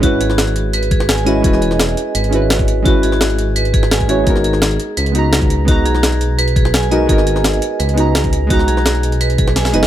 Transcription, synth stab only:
X:1
M:4/4
L:1/8
Q:1/4=170
K:G#m
V:1 name="Synth stab"
[G,CEFB]6- [G,CEFB] [G,CEFB] | [G,CEFB]4- [G,CEFB] [G,CEFB]3 | [G,CEFB]6- [G,CEFB] [G,CEFc] | [G,B,DFA]4- [G,B,DFA] [G,B,DFa]3 |
[G,B,DFa]6- [G,B,DFa] [G,B,DFA] | [G,B,DFA]4- [G,B,DFA] [G,B,DFa]3 | [G,B,DFa]6- [G,B,DFa] [G,B,DFB] |]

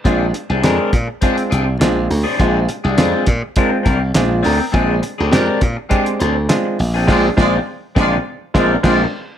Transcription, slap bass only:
X:1
M:4/4
L:1/16
Q:1/4=102
K:Bbmix
V:1 name="Slap bass" clef=bass
B,,,2 z C,, F,, z B,, z3 C,,2 B,,,2 D,, z | B,,,2 z C,, F,, z B,, z3 C,,2 B,,,2 D,, z | B,,,2 z D,, F,, z B,, z3 D,,2 z2 B,,,2 | B,,,2 B,,,2 z2 B,,,2 z2 B,,,2 B,,,2 z2 |]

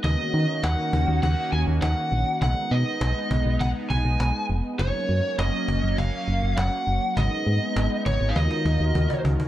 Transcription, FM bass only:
X:1
M:4/4
L:1/16
Q:1/4=101
K:Ebm
V:1 name="FM bass" clef=bass
E,, z E, z E,, z E,, E,, E,, z E,, E,, E,, z B,,, z | =B,,, z =B,, z B,,, z B,,, B,,, B,,, z B,,, B,,, B,,, z F,,, z | G,,, z G,, z G,,, z G,,, G,,, G,,, z G,,, G,,, G,,, z G,,, z | A,,, z A,, z A,,, z A,,, A,,, E,, z E,, E,, E,, z D,, z |]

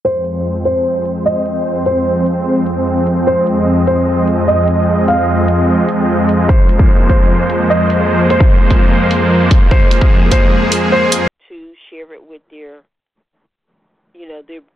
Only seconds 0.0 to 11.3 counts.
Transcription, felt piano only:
X:1
M:4/4
L:1/8
Q:1/4=149
K:Fm
V:1 name="Felt piano"
c3 c3 e2- | e c6- c | c3 c3 e2- | e f6- f |
c3 c3 e2- | e c6- c | c3 c3 c2 |]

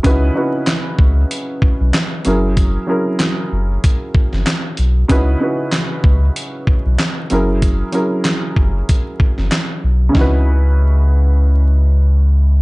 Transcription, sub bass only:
X:1
M:4/4
L:1/16
Q:"Swing 16ths" 1/4=95
K:C#dor
V:1 name="Sub bass" clef=bass
C,,2 z4 C,,2 z3 B,,, z2 F,,,2- | F,,,2 z4 F,,,2 z3 F,,, z2 B,,,2 | C,,2 z4 C,,2 z3 B,,, z2 F,,,2- | F,,,2 z4 F,,,2 z3 F,,, z2 B,,,2 |
C,,16 |]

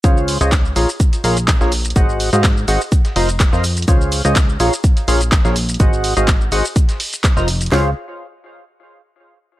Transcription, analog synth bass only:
X:1
M:4/4
L:1/16
Q:"Swing 16ths" 1/4=125
K:Db
V:1 name="Analog synth bass" clef=bass
D,,3 D,,3 B,,, z3 B,,,3 B,,,3 | A,,,3 A,,3 A,,, z3 F,,,3 F,,3 | D,,3 D,,3 B,,, z3 B,,,3 B,,,3 | A,,,3 A,,,3 A,,, z6 F,,,3 |
D,,2 z12 z2 |]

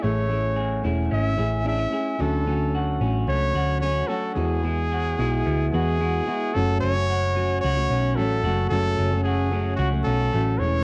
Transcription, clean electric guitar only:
X:1
M:4/4
L:1/16
Q:1/4=111
K:F#m
V:1 name="Clean electric guitar"
A,2 E2 G2 E2 C2 G2 D E G2 | D,2 C2 F2 C2 A,2 F2 C2 F2 | E,2 E2 F2 E2 B,2 F2 E2 F2 | F,,2 C2 F2 C2 F2 C2 A,2 F2 |
F,,2 C2 F2 C2 F2 C2 A,2 E,2 |]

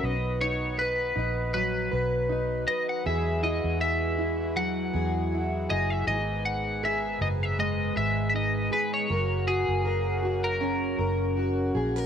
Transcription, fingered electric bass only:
X:1
M:4/4
L:1/16
Q:"Swing 16ths" 1/4=79
K:B
V:1 name="Fingered electric bass" clef=bass
B,,,6 A,,,4 B,,,4 z2 | E,,3 E,,6- E,, E,,4 F,,,2 | G,,,6 F,,,4 G,,,4 z2 | F,,,3 F,,,6- F,,, F,,,4 A,,,2 |]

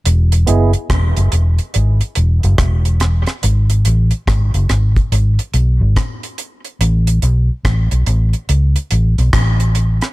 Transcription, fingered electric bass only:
X:1
M:4/4
L:1/16
Q:"Swing 16ths" 1/4=71
K:E
V:1 name="Fingered electric bass" clef=bass
E,,,2 F,,, z E,,, F,,, E,,, z G,,, z E,,, F,,, E,,,3 z | G,,,2 A,,, z G,,, F,,, G,,, z G,,, z B,,, G,,, z4 | A,,,2 B,,, z A,,, B,,, A,,, z C,, z A,,, B,,, A,,,3 z |]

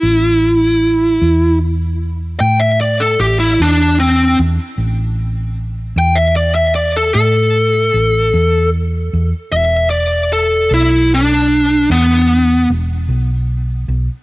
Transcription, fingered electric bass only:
X:1
M:12/8
L:1/16
Q:3/8=51
K:Ador
V:1 name="Fingered electric bass" clef=bass
A,,,6 E,,6 A,,4 A,,,2 E,,4 E,, z | A,,,6 E,,6 A,,4 A,,,2 E,,4 E,, z | E,,,6 B,,,6 E,,4 E,,,2 B,,,4 B,,, z |]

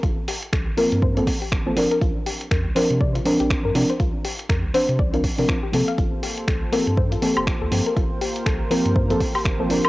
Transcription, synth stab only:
X:1
M:4/4
L:1/16
Q:"Swing 16ths" 1/4=121
K:Gm
V:1 name="Synth stab"
z6 [F,B,CB]3 [F,B,CA] z3 [F,B,CA] [F,CDB]2- | [F,CDB]6 [F,CDB]2 z2 [F,CDB]4 [F,CDB] z | z6 [F,CDc]3 [F,CDB] z [F,CDB]2 z [F,B,CA]2- | [F,B,CA]6 [F,B,CA]2 z2 [F,B,CA]4 [F,B,CA] z |
z6 [F,B,CB]3 [F,B,CA] z3 [F,B,CA] [F,CDB]2 |]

